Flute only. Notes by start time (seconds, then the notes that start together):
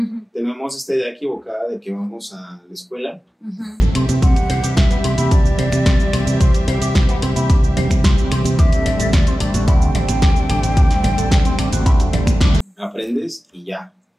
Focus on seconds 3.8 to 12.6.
4.22 F#5
4.77 E5
5.31 D5
6.40 C5
6.68 C5
8.58 E5
9.13 D5
9.41 D5
9.68 G5